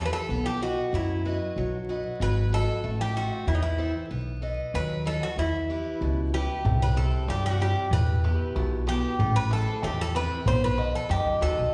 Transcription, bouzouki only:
0.05 0.12 B4 medium
0.13 0.47 A4 medium
0.46 0.60 G4 medium
0.62 0.92 F#4 medium
0.95 1.39 E4 medium
2.22 2.51 B4 medium
2.54 2.98 A4 medium
3.01 3.16 G4 medium
3.17 3.46 F#4 medium
3.48 3.54 E4 medium
3.55 3.62 D#4 medium
3.62 3.93 E4 medium
4.75 5.04 B4 medium
5.07 5.23 A4 medium
5.23 5.38 F#4 medium
5.39 6.30 E4 medium
6.34 6.83 G4 medium
6.82 6.97 B4 medium
6.97 7.27 A4 medium
7.30 7.45 G4 medium
7.46 7.61 F#4 medium
7.62 7.91 G4 medium
7.93 8.90 B4 medium
8.89 9.37 G4 medium
9.36 9.52 B4 loud
9.53 9.84 A4 loud
9.84 10.00 G4 medium
10.01 10.15 A4 loud
10.16 10.45 B4 loud
10.48 10.61 C5 loud
10.64 10.95 B4 medium
10.95 11.09 A4 medium
11.11 11.39 G4 medium
11.42 11.74 A4 medium

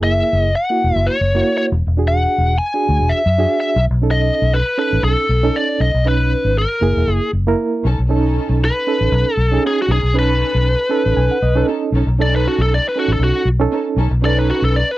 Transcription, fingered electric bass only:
0.00 0.21 F#1 medium
0.33 0.53 F#1 medium
0.84 0.93 E1 medium
0.96 1.06 F#1 medium
1.21 1.41 F#1 medium
1.72 1.83 E1 medium
1.87 2.25 E1 medium
2.38 2.57 E1 medium
2.89 2.97 D2 medium
3.00 3.11 E1 medium
3.26 3.45 F#2 loud
3.76 3.87 B1 loud
3.91 4.29 B1 medium
4.42 4.61 B1 medium
4.93 5.01 A1 medium
5.03 5.14 B1 medium
5.29 5.49 B1 loud
5.80 5.91 B1 medium
5.94 6.33 B1 medium
6.45 6.64 G#1 medium
6.82 6.93 F#1 medium
6.97 7.05 E1 medium
7.07 7.18 F#1 medium
7.33 7.53 F#1 medium
7.85 7.96 B1 loud
7.99 8.38 B1 medium
8.49 8.69 B1 medium
9.01 9.10 A1 medium
9.12 9.23 B1 medium
9.37 9.57 B1 loud
9.88 10.00 B1 medium
10.03 10.42 B1 medium
10.55 10.74 B1 medium
11.06 11.14 A1 medium
11.17 11.28 B1 medium
11.42 11.62 B1 loud
11.92 12.04 B1 loud
12.07 12.46 B1 medium
12.58 12.78 B1 medium
13.08 13.17 A1 medium
13.19 13.31 B1 medium
13.45 13.65 B1 loud
13.97 14.08 B1 loud
14.11 14.50 B1 medium
14.62 14.82 B1 medium

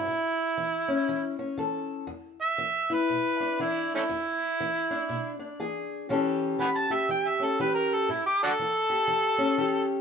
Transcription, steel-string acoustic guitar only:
0.00 2.37 E4 medium
0.07 0.53 A2 medium
0.58 1.03 E3 medium
0.88 1.38 C#4 medium
1.09 1.54 E3 medium
1.39 2.06 C#4 medium
1.58 2.04 E3 medium
1.58 2.06 A4 medium
2.07 2.53 E2 medium
2.58 3.04 E3 medium
2.90 4.94 E4 medium
3.10 3.55 B2 medium
3.40 3.59 D4 medium
3.60 4.05 E3 medium
3.60 4.07 D4 medium
4.09 4.55 E2 medium
4.60 5.05 E3 medium
4.91 5.38 D4 medium
5.09 5.55 B2 medium
5.39 6.07 D4 soft
5.60 6.05 E3 medium
5.60 6.07 G#4 medium
6.09 6.55 A2 medium
6.09 6.59 E3 medium
6.09 7.38 C#4 medium
6.09 6.90 G4 medium
6.09 8.08 A4 medium
6.59 7.05 E3 medium
6.90 7.59 G4 soft
7.09 7.55 E3 medium
7.40 8.07 C#4 soft
7.60 8.05 E3 medium
7.60 8.07 G4 medium
8.09 8.55 A2 medium
8.59 9.05 E3 medium
8.90 9.58 G4 medium
9.08 9.54 E3 medium
9.38 10.01 C#4 medium
9.58 10.01 E3 medium
9.58 10.01 G4 medium

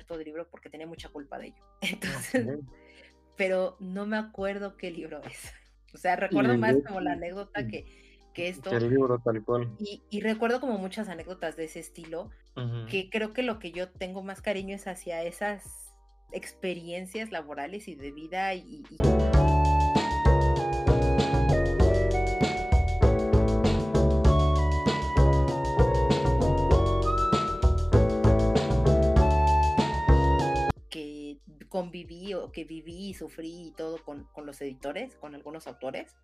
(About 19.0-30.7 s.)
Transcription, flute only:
19.38 20.00 A5 loud
19.99 20.61 A#5 loud
20.59 20.89 G#5 medium
20.91 21.54 G#5 loud
21.52 21.83 D#5 medium
21.82 22.11 E5 medium
22.13 23.30 F#5 medium
24.28 24.60 C#6 medium
24.58 25.52 B5 medium
25.51 26.41 A#5 medium
26.43 26.75 A#5 medium
26.74 27.03 C#6 medium
27.05 27.60 E6 loud
29.19 29.82 A5 loud
29.80 30.43 A#5 loud
30.41 30.71 G#5 loud

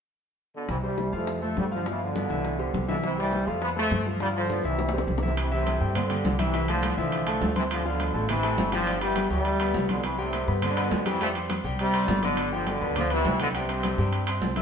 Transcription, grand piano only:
0.83 1.07 G3 medium
0.83 1.08 G4 medium
0.83 1.08 C5 medium
1.12 1.36 F3 medium
1.12 1.37 F4 medium
1.12 1.37 F5 medium
1.42 1.66 A3 medium
1.42 1.66 A4 medium
1.42 1.66 C5 medium
1.71 1.83 F3 medium
1.71 1.84 F4 medium
1.71 1.84 F5 medium
1.86 2.10 F3 medium
1.86 2.10 F4 medium
1.86 2.10 F5 medium
2.15 2.27 B3 medium
2.15 2.27 B4 medium
2.15 2.28 D5 medium
2.30 2.54 E3 medium
2.30 2.54 E4 medium
2.30 2.54 E5 medium
2.59 2.83 G3 medium
2.59 2.83 G4 medium
2.59 2.83 C5 medium
2.88 3.12 E3 medium
2.88 3.13 E4 medium
2.88 3.13 E5 medium
3.18 3.42 G3 medium
3.18 3.42 G4 medium
3.18 3.42 C5 medium
3.47 3.71 F3 medium
3.47 3.71 F4 medium
3.47 3.71 F5 medium
3.76 4.00 A3 medium
3.76 4.00 A4 medium
3.76 4.00 C5 medium
4.06 4.17 F3 medium
4.06 4.18 F4 medium
4.06 4.18 F5 medium
4.20 4.44 F3 medium
4.20 4.44 F4 medium
4.20 4.45 F5 medium
4.49 4.61 B3 medium
4.49 4.62 B4 medium
4.49 4.62 D5 medium
4.64 4.88 E3 medium
4.64 4.88 E4 medium
4.64 4.89 E5 medium
4.93 5.17 G3 medium
4.93 5.17 G4 medium
4.93 5.17 C5 medium
5.22 5.34 E3 medium
5.22 5.34 E4 medium
5.22 5.35 E5 medium
5.51 5.75 E3 medium
5.51 5.75 E4 medium
5.51 5.76 E5 medium
5.81 5.93 G3 medium
5.81 5.93 G4 medium
5.81 5.93 G5 medium
5.95 6.07 C4 medium
5.95 6.07 C5 medium
5.95 6.08 C6 medium
6.10 6.34 G3 medium
6.10 6.34 G4 medium
6.10 6.34 G5 medium
6.39 6.51 E3 medium
6.39 6.51 E4 medium
6.39 6.51 E5 medium
6.54 6.66 E3 medium
6.54 6.66 E4 medium
6.54 6.66 E5 medium
6.68 6.92 A3 medium
6.68 6.92 A4 medium
6.68 6.93 A5 medium
6.97 7.21 E3 medium
6.97 7.21 E4 medium
6.97 7.22 E5 medium
7.26 7.50 A3 medium
7.26 7.51 A4 medium
7.26 7.51 A5 medium
7.56 7.80 C4 medium
7.56 7.80 C5 medium
7.56 7.80 C6 medium
7.85 8.09 F3 medium
7.85 8.09 F4 medium
7.85 8.09 F5 medium
8.14 8.26 A3 medium
8.14 8.26 A4 medium
8.14 8.26 A5 medium
8.29 8.41 C4 medium
8.29 8.41 C5 medium
8.29 8.41 C6 medium
8.43 8.67 A3 medium
8.43 8.67 A4 medium
8.43 8.67 A5 medium
8.72 8.84 G3 medium
8.72 8.84 G4 medium
8.72 8.85 G5 medium
8.87 8.99 G3 medium
8.87 8.99 G4 medium
8.87 8.99 G5 medium
9.02 9.26 B3 medium
9.02 9.26 B4 medium
9.02 9.26 B5 medium
9.30 9.54 G3 medium
9.30 9.55 G4 medium
9.30 9.55 G5 medium
9.60 9.84 B3 medium
9.60 9.84 B4 medium
9.60 9.84 B5 medium
9.89 10.13 C4 medium
9.89 10.13 C5 medium
9.89 10.14 C6 medium
10.18 10.42 G3 medium
10.18 10.42 G4 medium
10.18 10.42 G5 medium
10.48 10.60 B3 medium
10.48 10.60 B4 medium
10.48 10.60 B5 medium
10.62 10.74 C4 medium
10.62 10.74 C5 medium
10.62 10.75 C6 medium
10.77 11.01 B3 medium
10.77 11.01 B4 medium
10.77 11.01 B5 medium
11.06 11.18 G3 medium
11.06 11.18 G4 medium
11.06 11.18 G5 medium
11.20 11.32 G3 medium
11.20 11.33 G4 medium
11.20 11.33 G5 medium
11.35 11.59 C4 medium
11.35 11.59 C5 medium
11.35 11.59 C6 medium
11.64 11.88 G3 medium
11.64 11.88 G4 medium
11.64 11.89 G5 medium
11.94 12.18 C4 medium
11.94 12.18 C5 medium
11.94 12.18 C6 medium
12.23 12.47 D4 medium
12.23 12.47 D5 medium
12.23 12.47 D6 medium
12.52 12.76 G3 medium
12.52 12.76 G4 medium
12.52 12.76 G5 medium
12.82 12.93 B3 medium
12.82 12.94 B4 medium
12.82 12.94 B5 medium
12.96 13.08 D4 medium
12.96 13.08 D5 medium
12.96 13.08 D6 medium
13.11 13.34 B3 medium
13.11 13.35 B4 medium
13.11 13.35 B5 medium
13.39 13.52 G3 medium
13.39 13.52 G4 medium
13.39 13.52 G5 medium
13.54 13.66 G3 medium
13.54 13.66 G4 medium
13.54 13.67 G5 medium
13.69 13.93 C4 medium
13.69 13.93 C5 medium
13.69 13.93 C6 medium
13.98 14.22 G3 medium
13.98 14.22 G4 medium
13.98 14.23 G5 medium
14.28 14.51 C4 medium
14.28 14.52 C5 medium
14.28 14.52 C6 medium
14.57 14.62 E4 medium
14.57 14.62 E5 medium
14.57 14.62 E6 medium

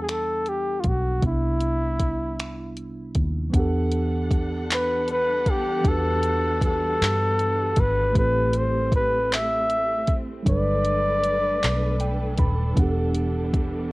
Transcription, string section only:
3.53 8.11 E3 medium
3.53 10.42 G3 medium
3.53 8.11 B3 medium
3.53 8.11 D4 medium
3.53 8.11 A4 medium
3.53 8.11 F#5 medium
8.16 10.44 A3 medium
8.16 10.44 C4 medium
10.46 12.74 A3 medium
10.46 13.92 D4 medium
10.46 13.92 A4 medium
10.46 12.75 B4 medium
12.78 13.92 E3 medium
12.78 13.92 G3 medium
12.78 13.92 B3 medium

